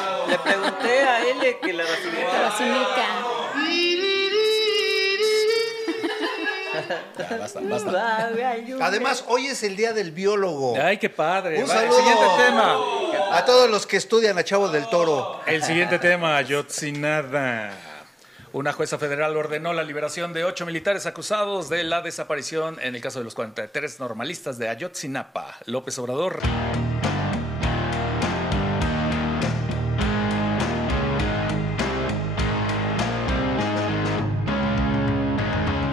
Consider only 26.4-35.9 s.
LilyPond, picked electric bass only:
\new Staff \with { instrumentName = "Picked electric bass" } { \clef bass \time 4/4 \key ees \major \tempo 4 = 101 ees,,8 ees,,8 g,,8 ees,,8 ees,,4 f,,8 g,,8 | ees,8 ees,,8 ees,,8 ees,,8 aes,,4 ees,,8 des,8 | aes,,8 aes,,8 c,8 aes,,8 aes,,4 bes,,8 c,8 | aes,8 aes,,8 aes,,8 des,4. aes,,8 des,8 | }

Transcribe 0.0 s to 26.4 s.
Le pregunté a él que la vacinita. Basilica. Ya, basta, basta. Además, hoy es el día del biólogo. Ay, qué padre. Un Va, el saludo siguiente tema. a todos los que estudian a Chavo del Toro. El siguiente tema, Ayotzinada. Una jueza federal ordenó la liberación de ocho militares acusados de la desaparición en el caso de los 43 normalistas de Ayotzinapa. López Obrador